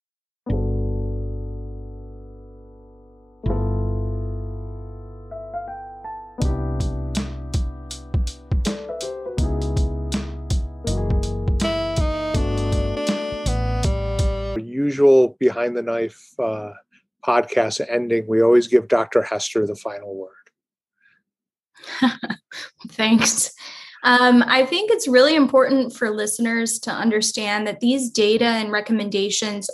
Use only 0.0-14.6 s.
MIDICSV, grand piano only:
0, 0, Header, 1, 2, 480
1, 0, Start_track
1, 0, Key_signature, 1, "major"
1, 0, Tempo, 740741
1, 320, Time_signature, 4, 2, 24, 8
1, 9435, End_track
2, 0, Start_track
2, 0, Title_t, "Grand piano"
2, 0, Program_c, 0, 0
2, 300, Note_on_c, 0, 59, 61
2, 315, Note_on_c, 0, 62, 55
2, 328, Note_on_c, 0, 66, 57
2, 342, Note_on_c, 0, 69, 66
2, 2204, Note_off_c, 0, 59, 0
2, 2212, Note_off_c, 0, 62, 0
2, 2218, Note_off_c, 0, 66, 0
2, 2225, Note_off_c, 0, 69, 0
2, 2225, Note_on_c, 0, 57, 52
2, 2240, Note_on_c, 0, 64, 58
2, 2253, Note_on_c, 0, 65, 58
2, 2267, Note_on_c, 0, 59, 65
2, 2268, Note_on_c, 0, 69, 74
2, 2285, Note_off_c, 0, 57, 0
2, 3442, Note_on_c, 0, 76, 56
2, 3580, Note_off_c, 0, 76, 0
2, 3587, Note_on_c, 0, 77, 63
2, 3673, Note_off_c, 0, 77, 0
2, 3678, Note_on_c, 0, 79, 61
2, 3902, Note_off_c, 0, 79, 0
2, 3917, Note_on_c, 0, 81, 60
2, 4125, Note_off_c, 0, 59, 0
2, 4134, Note_off_c, 0, 64, 0
2, 4134, Note_on_c, 0, 59, 68
2, 4141, Note_off_c, 0, 65, 0
2, 4142, Note_off_c, 0, 81, 0
2, 4148, Note_off_c, 0, 69, 0
2, 4148, Note_on_c, 0, 62, 62
2, 4163, Note_on_c, 0, 63, 49
2, 4178, Note_on_c, 0, 67, 72
2, 4204, Note_on_c, 0, 64, 60
2, 4214, Note_off_c, 0, 63, 0
2, 5583, Note_off_c, 0, 67, 0
2, 5609, Note_on_c, 0, 74, 55
2, 5610, Note_on_c, 0, 69, 46
2, 5747, Note_off_c, 0, 69, 0
2, 5747, Note_off_c, 0, 74, 0
2, 5758, Note_on_c, 0, 76, 61
2, 5760, Note_on_c, 0, 71, 52
2, 5840, Note_off_c, 0, 76, 0
2, 5841, Note_off_c, 0, 71, 0
2, 5845, Note_on_c, 0, 72, 64
2, 5848, Note_on_c, 0, 67, 54
2, 5985, Note_off_c, 0, 72, 0
2, 5987, Note_off_c, 0, 67, 0
2, 5998, Note_on_c, 0, 71, 54
2, 6001, Note_on_c, 0, 66, 46
2, 6041, Note_off_c, 0, 59, 0
2, 6048, Note_off_c, 0, 62, 0
2, 6073, Note_on_c, 0, 59, 69
2, 6076, Note_off_c, 0, 64, 0
2, 6087, Note_on_c, 0, 63, 64
2, 6100, Note_on_c, 0, 64, 66
2, 6115, Note_on_c, 0, 68, 75
2, 6222, Note_off_c, 0, 71, 0
2, 6224, Note_off_c, 0, 66, 0
2, 7017, Note_off_c, 0, 59, 0
2, 7024, Note_off_c, 0, 63, 0
2, 7026, Note_on_c, 0, 58, 67
2, 7031, Note_off_c, 0, 64, 0
2, 7039, Note_off_c, 0, 68, 0
2, 7043, Note_on_c, 0, 75, 61
2, 7056, Note_on_c, 0, 52, 56
2, 7070, Note_on_c, 0, 66, 55
2, 7108, Note_off_c, 0, 66, 0
2, 7112, Note_on_c, 0, 68, 69
2, 7974, Note_off_c, 0, 58, 0
2, 7982, Note_off_c, 0, 75, 0
2, 7989, Note_off_c, 0, 52, 0
2, 7995, Note_on_c, 0, 57, 68
2, 8004, Note_on_c, 0, 59, 62
2, 8011, Note_on_c, 0, 62, 62
2, 8017, Note_off_c, 0, 68, 0
2, 8018, Note_on_c, 0, 66, 74
2, 8676, Note_off_c, 0, 57, 0
2, 8681, Note_off_c, 0, 59, 0
2, 8684, Note_off_c, 0, 62, 0
2, 8688, Note_off_c, 0, 66, 0
2, 9435, End_track
0, 0, End_of_file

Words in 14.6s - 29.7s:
usual behind the knife uh, podcast ending, we always give Dr. Hester the final word. Thanks. Um, I think it's really important for listeners to understand that these data and recommendations